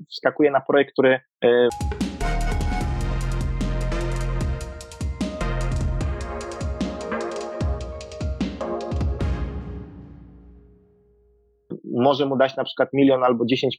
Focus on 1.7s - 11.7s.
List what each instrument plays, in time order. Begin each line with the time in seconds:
1.72 closed hi-hat
1.81 kick, closed hi-hat
1.92 cross-stick
2.01 snare, closed hi-hat
2.20 sub bass D#1, supersaw synth D#3 D#4 A#4 C5 F#5, vibraphone F5, digital synth lead F#5, cross-stick, closed hi-hat
2.41 closed hi-hat
2.51 vibraphone G#5, kick, cross-stick, closed hi-hat
2.61 vibraphone G#5, kick, snare, closed hi-hat
2.72 snare
2.81 sub bass F1, supersaw synth F3 F4 A#4 C5 D#5, kick, closed hi-hat, impact
2.92 harp A#4
3.01 closed hi-hat
3.12 harp F5
3.21 closed hi-hat
3.32 harp A#5, closed hi-hat
3.41 harp C6, kick, closed hi-hat
3.61 harp D#5, snare, closed hi-hat
3.81 harp C5, closed hi-hat
3.91 sub bass F1, supersaw synth F3 F4 A#4 C5 D#5
4.01 harp A#5, closed hi-hat
4.12 harp C5, closed hi-hat
4.16 closed hi-hat
4.21 closed hi-hat
4.32 harp C5
4.41 sub bass F1, supersaw synth F3 F4 A#4 C5 D#5, kick, closed hi-hat
4.52 harp A#4
4.61 closed hi-hat
4.72 harp F5
4.81 closed hi-hat
4.92 harp A#5, closed hi-hat
5.01 harp C6, kick, closed hi-hat
5.21 harp D#5, snare, closed hi-hat
5.41 sub bass F1, supersaw synth F3 F4 A#4 C5 D#5, harp C5, closed hi-hat
5.61 harp A#5, closed hi-hat
5.72 harp C5, kick, closed hi-hat
5.76 closed hi-hat
5.81 kick, closed hi-hat
5.92 harp C5
6.01 supersaw synth A#3 F4 G#4 C5 C#5 D#5, kick, closed hi-hat
6.12 harp G#4
6.21 closed hi-hat
6.32 harp C#5
6.41 closed hi-hat
6.52 harp D#5, closed hi-hat
6.61 harp F5, kick, closed hi-hat
6.81 harp C5, snare, closed hi-hat
7.01 harp A#4, closed hi-hat
7.12 supersaw synth A#3 F4 G#4 C5 C#5 D#5
7.21 harp D#5, closed hi-hat
7.32 harp A#4, closed hi-hat
7.36 closed hi-hat
7.41 closed hi-hat
7.52 harp A#4
7.61 supersaw synth A#3 F4 G#4 C5 C#5 D#5, kick, closed hi-hat
7.72 harp G#4
7.81 closed hi-hat
7.92 harp C#5
8.01 closed hi-hat
8.12 harp D#5, closed hi-hat
8.21 harp F5, kick, closed hi-hat
8.41 harp C5, snare, closed hi-hat
8.61 supersaw synth A#3 F4 G#4 C5 C#5 D#5, harp C#5, closed hi-hat
8.81 harp G#4, closed hi-hat
8.91 harp F5, kick, closed hi-hat
8.96 closed hi-hat
9.01 kick, closed hi-hat
9.12 harp G#4
9.21 sub bass A#1, supersaw synth A#3 F4 G#4 C5 C#5 D#5, harp G#4, kick, impact